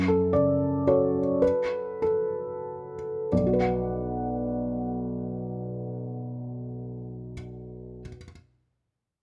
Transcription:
felt piano
Already playing: F#2
0.08 A4
0.33 C#3 D5
0.87 F#4 A4 C#5
1.42 B4
2.02 A4
3.32 B1 D5
3.39 B2
3.47 F#4
3.53 B4
3.60 F#5

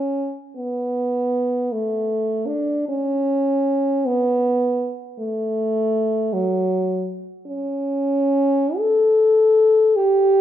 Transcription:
french horn
Already playing: C#4
0.57 B3
1.72 A3
2.47 D4
2.89 C#4
4.06 B3
5.20 A3
6.33 F#3
7.47 C#4
8.77 A4
9.96 G4

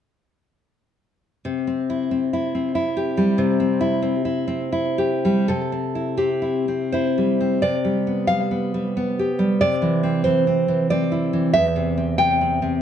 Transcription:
nylon-string guitar
1.45 C3
1.67 C4
1.90 E4
2.11 C4
2.33 E4
2.55 C4
2.75 E4
2.97 G4
3.17 G3
3.38 C3
3.60 C4
3.81 E4
4.02 C4
4.25 E4
4.48 C4
4.72 E4
4.98 G4
5.25 G3
5.48 C3 A4
5.72 C4
5.95 E4
6.17 C4 G4
6.42 E4
6.68 C4
6.92 E4 C5
7.18 G3
7.41 C4
7.62 C3 D5
7.85 G3
8.07 B3
8.27 G3 F5
8.51 B3
8.74 G3
8.97 B3
9.19 G4
9.39 G3
9.61 C3 D5
9.82 E3
10.03 C4
10.24 E3 C5
10.47 C4
10.68 E3
10.90 C4 D5
11.12 E4
11.33 E3
11.53 E2 E5
11.76 C3
11.97 C4
12.18 C3 G5
12.41 C4
12.62 C3

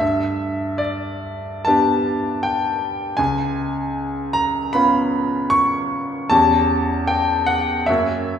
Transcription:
grand piano
0.00 G2 E5
0.78 D5
1.65 B3 D4 G4 A5
2.43 G5
3.17 C#2 G#5
4.33 A#5
4.73 B3 C#4 F4 B5
5.50 C#6
6.30 E2 C#4 G4 A5
7.07 G5
7.46 F#5
7.86 F#2 A#3 C#4 F#4 E5

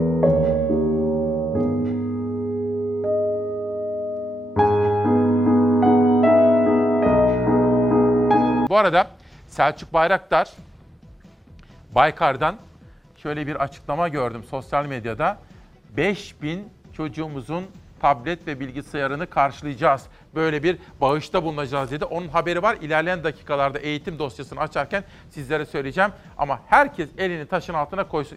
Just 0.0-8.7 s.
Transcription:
grand piano
Already playing: E2 G#3 B3 G#4 A#4 B4
0.23 D#2 C#5
0.69 A#3 D#4 G4
1.53 G#2 B3 D#4 G#4
3.04 D#5
4.56 G#2 G#5
5.04 B3 D#4 G#4
5.46 B3 D#4 G#4
5.82 B3 D#4 G#4 F#5
6.23 B3 D#4 G#4 E5
6.66 B3 D#4 G#4
7.02 B1 D#5
7.46 B3 D#4 G#4
7.90 B3 D#4 G#4
8.31 B3 D#4 G#4 G#5

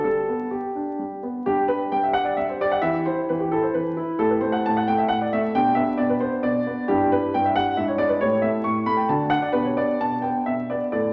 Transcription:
grand piano
0.04 G3 A4
0.29 B3
0.51 G4
0.75 D4
0.99 G3
1.23 B3
1.46 G3 D4 G4
1.68 G4 B4
1.92 G3 G5
2.03 E5
2.13 G4 F#5
2.25 D5
2.37 G3 E5
2.49 C5
2.61 G4 D5
2.71 F#5
2.82 E3 E4 G4 E5
3.06 E4 C5
3.29 E3 B4
3.40 G4
3.52 E4 A4
3.62 C5
3.74 E3 B4
3.97 E4
4.19 A2 E4 G4 A4
4.30 B4
4.41 A3 C5
4.52 F#5
4.66 A2 A5
4.77 F#5
4.88 A3 G5
4.98 E5
5.08 A2 F#5
5.22 D5
5.33 A3 E5
5.55 B2 D4 G4 G5
5.75 B3 E5
5.98 B2 D5
6.09 B4
6.20 B3 C5
6.43 B2 D5
6.67 B3
6.88 G2 D4 E4 G4
7.12 G3 B4
7.34 G2 G5
7.45 E5
7.56 G3 F#5
7.77 G#2 D4 E4 E5
7.88 C#5
7.98 G#3 D5
8.09 B4
8.21 A2 E4 G4 C#5
8.42 A3 E5
8.64 A2 C#6
8.86 A3 B5
8.97 G5
9.09 D3 D4 F#4 A5
9.30 D4 F#5
9.42 D5
9.52 B2 D4 G4 B4
9.65 C#5
9.77 B3 D5
10.01 B2 A5
10.22 B3 G5
10.46 B2 E5
10.70 B3 D5
10.92 A2 E4 A4 D5

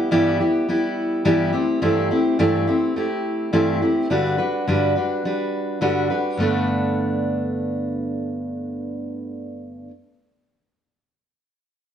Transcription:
steel-string acoustic guitar
Already playing: G3 B3 E4 G4
0.11 G2 E3 G3 B3 E4 G4
0.40 G3 B3 E4 G4
0.68 G3 B3 E4 G4
1.25 G2 E3 G3 B3 E4 G4
1.52 A3 C4 E4 G4
1.82 G2 E3 A3 C4 E4 G4
2.11 A3 C4 E4 G4
2.39 G2 E3 A3 C4 E4 G4
2.67 A3 C4 E4 G4
2.96 A3 C4 E4 G4
3.53 G2 E3 A3 C4 E4 G4
3.82 A3 C4 E4 G4
4.10 G2 D3 G3 D4 F#4 B4
4.38 G3 D4 F#4 B4
4.67 G2 D3 G3 D4 F#4 B4
4.96 G3 D4 F#4 B4
5.25 G3 D4 F#4 B4
5.81 G2 D3 G3 D4 F#4 B4
6.10 G3 D4 F#4 B4
6.37 G2 D3 A3 B3
6.42 D4 B4

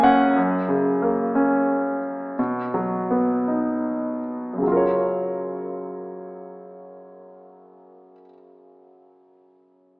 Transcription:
grand piano
Already playing: F#1 F#2 A#3 C#4 G#5
0.03 C#4 F#5
0.36 F#2
0.68 C#3
1.02 A#3
1.35 C#4
2.39 B2
2.74 F#3
3.11 B3
3.48 D#4
4.53 F#2
4.58 C#3
4.63 F#3
4.67 F4
4.72 A#4
4.77 C#5

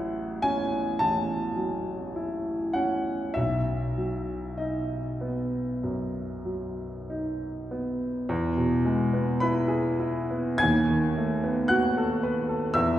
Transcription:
grand piano
Already playing: A1 F#3 E4 F#5
0.42 C#4 G#5
0.99 A1 A5
1.56 F#3
2.16 E4
2.73 C#4 F#5
3.34 B1 E5
3.98 F#3
4.58 D#4 D#5
5.21 B3
5.83 F#2
6.45 F#3
7.10 D#4
7.71 B3
8.29 E2
8.57 B2
8.85 G#3
9.13 B3
9.40 E4 B4 B5
9.68 G#4
9.99 E4
10.31 B3
10.58 D#2 G#5 G#6
10.89 D#3
11.17 A3
11.44 B3
11.68 F#4 F#5 F#6
11.97 A4
12.23 B4
12.49 A4
12.74 E2 E5 E6

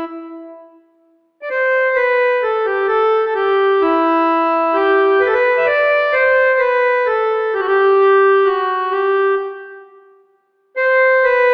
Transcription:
accordion
1.42 D5
1.50 C5
1.96 B4
2.43 A4
2.66 G4
2.88 A4
3.26 A4
3.35 G4
3.82 E4
4.74 G4
5.21 B4
5.27 A4
5.33 B4
5.58 E5
5.67 D5
6.13 C5
6.59 B4
7.07 A4
7.54 G4
7.60 F#4
7.67 G4
8.45 F#4
8.91 G4
10.77 C5
11.24 B4

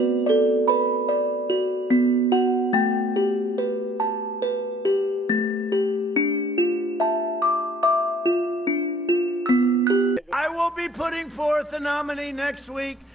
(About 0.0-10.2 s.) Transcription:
music box
Already playing: B3 F#4 B4
0.26 A4 D5
0.68 B4 B5
1.09 D5
1.50 F#4
1.90 B3
2.32 F#4 F#5
2.73 A3 G5
3.16 G4
3.58 B4
4.00 A5
4.42 B4
4.85 G4
5.29 A3
5.72 G4
6.16 D4
6.58 F4
7.00 E5 A5
7.42 D6
7.83 E5 D6
8.26 F4
8.67 D4
9.09 F4
9.46 B3 E6
9.87 G4 F#6

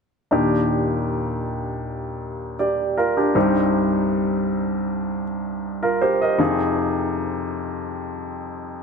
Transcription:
grand piano
0.31 D#2 A#2 D4 D#4 G4
2.59 G4 D5
2.97 F4 A#4
3.17 D4 G4
3.34 C2 G2 C4 D#4 G4
5.83 F4 A#4
6.01 G4 C5
6.22 A#4 D#5
6.38 F2 C3 D#4 F4 G#4

